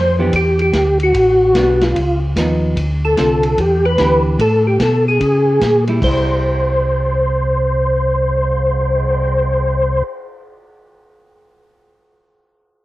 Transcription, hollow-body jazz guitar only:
0.19 0.32 E3 medium
0.19 0.32 B3 medium
0.19 0.32 D4 medium
0.19 0.32 G4 medium
1.56 1.96 G3 medium
1.56 1.96 B3 medium
1.56 1.97 D4 medium
2.37 2.77 F3 medium
2.37 2.78 B3 medium
2.37 2.78 D#4 medium
3.18 3.58 D3 soft
3.18 3.59 C4 medium
3.18 3.59 F4 soft
3.18 3.59 A4 soft
3.99 4.40 E3 medium
3.99 4.40 B3 medium
3.99 4.40 D4 medium
3.99 4.40 G4 medium
5.88 6.02 G3 medium
5.88 6.05 E4 medium
6.03 10.77 G3 medium
6.03 10.79 E4 medium

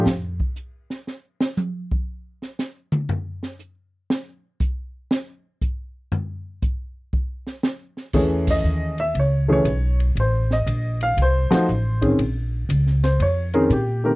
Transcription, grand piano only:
8.14 8.92 E3 medium
8.14 8.92 A3 medium
8.14 8.92 C#4 medium
8.14 8.92 G#4 medium
8.14 8.48 C#5 medium
8.50 8.96 D#5 medium
9.00 9.16 E5 medium
9.19 9.50 C#5 medium
9.48 9.64 E3 medium
9.48 9.64 A3 medium
9.48 9.64 C#4 medium
9.48 9.64 G#4 medium
9.52 9.98 C#5 medium
10.20 10.51 C5 medium
10.53 10.99 D#5 medium
11.03 11.18 F5 medium
11.22 11.53 C5 medium
11.51 11.66 F3 medium
11.51 11.66 A3 medium
11.51 11.66 D#4 medium
11.51 11.66 F#4 medium
11.51 12.00 C5 medium
12.01 12.17 D#3 medium
12.01 12.17 C4 medium
12.01 12.17 C#4 medium
12.01 12.17 G#4 medium
13.04 13.20 C5 medium
13.22 13.54 C#5 medium
13.54 13.69 D#3 medium
13.54 13.69 C4 medium
13.54 13.69 C#4 medium
13.54 13.69 G#4 medium
13.54 13.70 A#4 medium
13.73 14.03 G4 medium
14.04 14.15 D#3 medium
14.04 14.15 A3 medium
14.04 14.15 C4 medium
14.04 14.15 G4 medium
14.04 14.15 A#4 medium

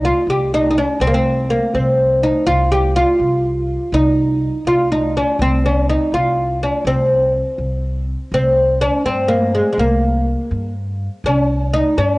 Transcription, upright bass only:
0.27 0.83 C2 medium
1.00 1.56 C2 loud
1.74 2.29 C2 medium
2.46 3.02 C2 medium
3.19 3.75 C2 medium
3.92 4.48 C2 loud
4.65 5.21 C2 medium
5.39 5.95 C2 loud
6.12 6.68 C2 medium
6.85 7.41 C2 medium
7.58 8.14 C2 medium
8.32 8.87 C2 medium
9.05 9.60 G2 medium
9.78 10.33 C2 medium
10.51 11.07 G2 medium
11.24 11.80 C2 medium
11.97 12.18 G2 medium

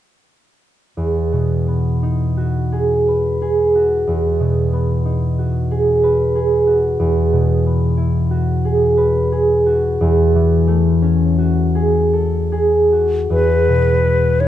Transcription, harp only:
0.97 4.06 E2 soft
1.33 4.39 B2 soft
1.67 4.72 B3 soft
2.03 5.04 D#4 soft
2.37 3.74 F#4 soft
2.72 3.40 G#4 soft
3.08 6.02 B4 soft
3.42 5.70 G#4 soft
3.75 5.37 F#4 soft
4.07 6.98 E2 soft
4.40 7.03 B2 soft
4.73 7.65 B3 soft
5.05 7.03 D#4 soft
5.38 6.66 F#4 soft
5.71 6.34 G#4 soft
6.03 8.96 B4 soft
6.35 8.64 G#4 soft
6.67 8.29 F#4 soft
6.99 9.99 E2 soft
7.33 10.06 B2 soft
7.66 10.06 B3 soft
7.97 11.87 E4 soft
8.31 9.65 F#4 soft
8.65 9.31 G#4 soft
8.97 10.05 B4 soft
9.32 11.74 G#4 soft
9.66 11.37 F#4 soft
10.01 13.29 E2 soft
10.35 13.36 E3 soft
10.67 13.35 A3 soft
11.02 13.35 C#4 soft
11.38 12.91 F#4 soft
11.75 12.51 G#4 soft
12.13 13.35 A4 soft
12.52 14.47 G#4 soft
12.92 13.35 F#4 soft
13.30 14.47 E2 soft
13.68 14.47 B2 soft
14.05 14.47 B3 soft
14.41 14.47 D#4 soft

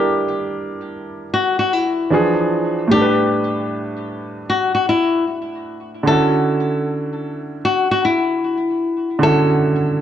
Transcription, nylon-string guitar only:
0.00 1.29 G4 medium
1.34 1.56 F#4 medium
1.59 1.73 F#4 medium
1.73 2.87 E4 medium
2.91 4.45 G4 loud
4.50 4.72 F#4 medium
4.75 4.87 F#4 medium
4.89 5.24 E4 medium
6.07 7.60 A4 medium
7.65 7.87 F#4 medium
7.91 8.03 F#4 medium
8.05 9.18 E4 medium
9.23 10.02 A4 medium

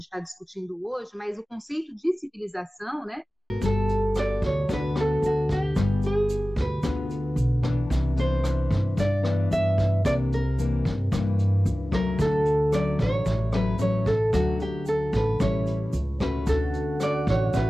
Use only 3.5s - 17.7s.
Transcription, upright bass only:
3.62 4.38 G1 medium
4.42 4.67 D2 medium
4.69 5.19 D2 medium
5.22 5.72 D2 medium
5.76 6.52 G1 medium
6.56 6.81 D2 medium
6.83 7.33 D2 medium
7.36 7.86 B1 medium
7.91 8.67 C2 medium
8.71 8.96 G2 medium
8.97 9.47 G2 medium
9.51 10.01 G2 medium
10.05 10.81 C2 medium
10.85 11.10 G2 medium
11.12 11.62 G2 medium
11.65 12.15 C#2 medium
12.19 12.95 D2 medium
12.99 13.24 A1 medium
13.26 13.76 A1 medium
13.79 14.29 A1 medium
14.33 15.09 D2 medium
15.13 15.38 A1 medium
15.40 15.90 A1 medium
15.93 16.43 C#2 medium
16.47 17.23 D2 medium
17.27 17.52 A1 medium
17.54 17.69 A1 medium

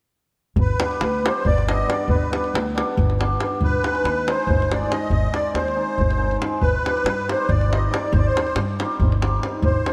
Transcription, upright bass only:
0.56 0.71 G1 loud
1.01 1.27 D2 medium
1.45 1.83 G1 medium
2.08 2.22 G1 medium
2.54 2.80 D2 medium
2.97 3.35 G1 loud
3.61 3.74 G1 medium
4.04 4.30 D#2 medium
4.47 4.85 G1 medium
5.11 5.25 G1 medium
5.54 5.81 D#2 medium
5.98 6.36 G1 medium
6.61 6.75 G1 medium
7.04 7.31 G2 medium
7.49 7.87 G1 loud
8.12 8.26 G1 loud
8.55 8.82 G2 medium
9.00 9.38 G1 loud
9.62 9.77 G1 loud

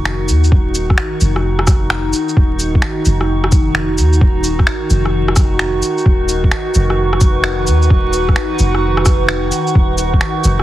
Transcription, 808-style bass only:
0.00 0.30 F1 medium
0.29 0.51 D#2 medium
0.52 0.97 D#1 loud
1.21 2.12 F1 medium
2.37 2.82 D#1 loud
3.06 3.99 F1 medium
3.98 4.20 D#2 medium
4.21 4.66 D#1 loud
4.90 5.81 F1 medium
6.06 6.51 D#1 loud
6.75 7.68 F1 medium
7.67 7.89 D#2 medium
7.91 8.36 D#1 loud
8.59 9.51 F1 medium
9.75 10.20 D#1 loud
10.44 10.62 F1 medium

